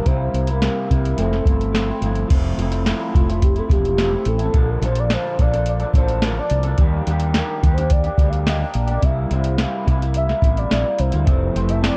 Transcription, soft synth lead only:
0.06 C5
0.49 A#4
1.19 A4
3.15 F4
3.43 G4
3.58 A4
3.72 G4
4.00 G4
4.27 A4
4.70 A#4
4.84 C5
4.99 D5
5.13 C5
5.41 D5
5.69 D5
5.96 C5
6.24 A#4
6.39 D5
7.35 A#4
7.73 C5
7.92 D5
8.29 F5
8.48 D#5
8.76 D5
9.04 E5
9.33 C5
10.16 E5
10.58 D5
11.00 C5
11.56 C5
11.70 E5
11.83 D5

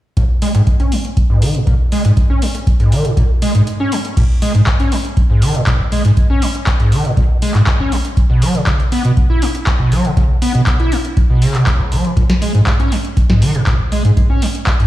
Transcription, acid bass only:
0.17 A#2
0.42 G#3
0.55 G#2
0.80 C#4
0.92 F3
1.30 G#2
1.42 D#3
1.55 A#2
1.67 A#2
1.92 G#3
2.05 G#2
2.30 C#4
2.42 F3
2.80 G#2
2.92 D#3
3.05 A#2
3.17 A#2
3.42 G#3
3.55 G#2
3.80 C#4
3.92 F3
4.17 A#2
4.42 G#3
4.55 G#2
4.80 C#4
4.92 F3
5.30 G#2
5.42 D#3
5.55 A#2
5.67 A#2
5.92 G#3
6.05 G#2
6.30 C#4
6.42 F3
6.80 G#2
6.92 D#3
7.05 A#2
7.17 A#2
7.42 G#3
7.55 G#2
7.80 C#4
7.92 F3
8.30 B2
8.42 F#3
8.55 C#3
8.67 C#3
8.92 B3
9.05 B2
9.30 E4
9.42 G#3
9.80 B2
9.92 F#3
10.05 C#3
10.17 C#3
10.42 B3
10.55 B2
10.80 E4
10.92 G#3
11.30 B2
11.42 C#3
11.55 B2
11.67 C#2
11.92 F#3
12.05 E3
12.17 A#2
12.42 G#3
12.55 G#2
12.80 C#4
12.92 F3
13.30 G#2
13.42 D#3
13.55 A#2
13.67 A#2
13.92 G#3
14.05 G#2
14.30 C#4
14.42 F3
14.80 G#2

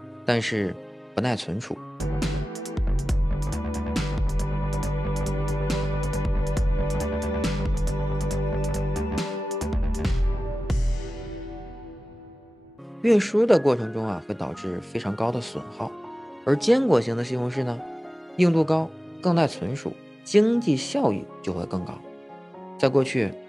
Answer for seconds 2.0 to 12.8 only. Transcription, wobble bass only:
2.00 G1
2.22 G1
2.87 F#1
3.09 G1
3.31 G1
3.52 D2
3.96 G1
4.39 G1
4.83 G1
5.05 G1
5.26 G1
6.13 G1
6.35 G1
6.57 G1
6.79 G1
7.00 D2
7.44 G1
7.87 G1
8.31 G1
8.52 G1
8.74 G1
8.96 D2
9.61 D2
9.83 D2
10.05 E1
10.70 E1

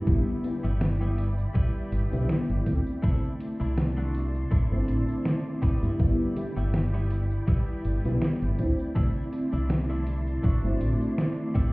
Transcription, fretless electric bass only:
0.07 G1
0.64 G1
1.92 G1
2.12 B1
2.50 G1
2.66 D2
3.04 C2
3.61 C2
4.52 muted fretless electric bass stroke
4.72 G1
4.89 A1
5.83 G2
6.00 G1
6.57 G1
7.85 G1
8.05 B1
8.42 G1
8.59 D2
8.96 C2
9.53 C2
10.44 muted fretless electric bass stroke
10.64 G1
10.81 A1

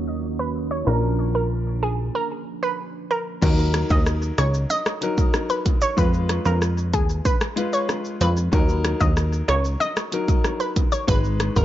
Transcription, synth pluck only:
0.39 B4
0.71 C#5
0.87 A#4
1.35 A#4
1.83 G#4
2.15 A#4
2.63 B4
3.11 A#4
3.91 D#5
4.38 C#5
4.70 D#5
5.50 B4
5.82 C#5
5.98 B4
6.46 A#4
6.94 G#4
7.25 B4
7.73 C#5
8.21 B4
9.01 D#5
9.48 C#5
9.80 D#5
10.60 B4
10.92 C#5
11.08 B4
11.56 A#4

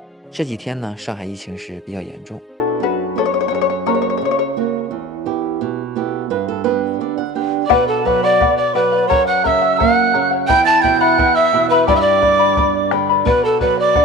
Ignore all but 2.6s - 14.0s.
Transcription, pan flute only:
7.66 D5
7.72 B4
7.88 A4
8.05 B4
8.23 D5
8.57 D5
8.75 B4
9.08 C#5
9.27 F#5
9.45 E5
9.80 F#5
10.47 G5
10.66 A5
10.82 G5
11.00 F#5
11.35 E5
11.69 B4
11.88 D5
11.96 E5
12.01 D5
13.26 B4
13.45 A4
13.61 B4
13.79 D5

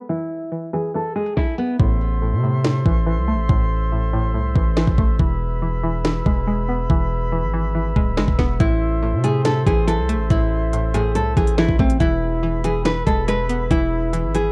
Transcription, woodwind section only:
1.79 A4 C5 E5 C6
5.20 G#4 B4 B5
8.60 A4 C5 C6
12.01 G#4 B4 E5 B5

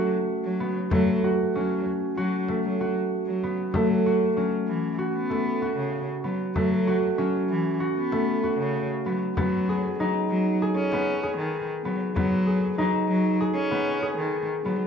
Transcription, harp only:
Already playing: A3 B3 C#4 F#4
0.60 B3
0.92 A3
1.24 F#4
1.55 C#4
2.17 F#4
2.49 A3
2.81 F#4
3.43 B3
3.75 A3
4.06 F#4
4.37 C#4
4.99 F#4
5.30 A3
5.62 F#4
6.24 B3
6.56 A3
6.87 F#4
7.18 C#4
7.80 F#4
8.12 A3
8.43 F#4
9.06 B3
9.37 B3
9.69 G#4
10.00 D#4
10.62 G#4
10.93 B3
11.23 G#4
11.85 B3
12.16 B3
12.47 G#4
12.78 D#4
13.40 G#4
13.71 B3
14.03 G#4
14.65 B3

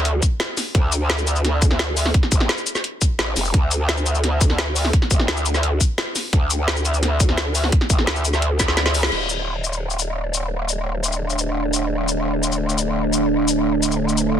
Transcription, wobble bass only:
Already playing: D2
0.75 D2
2.32 A1
3.19 A1
3.36 F1
3.54 D2
5.11 A1
5.28 D2
6.33 D2
7.90 A1
8.07 D2
8.60 D2
9.12 D1

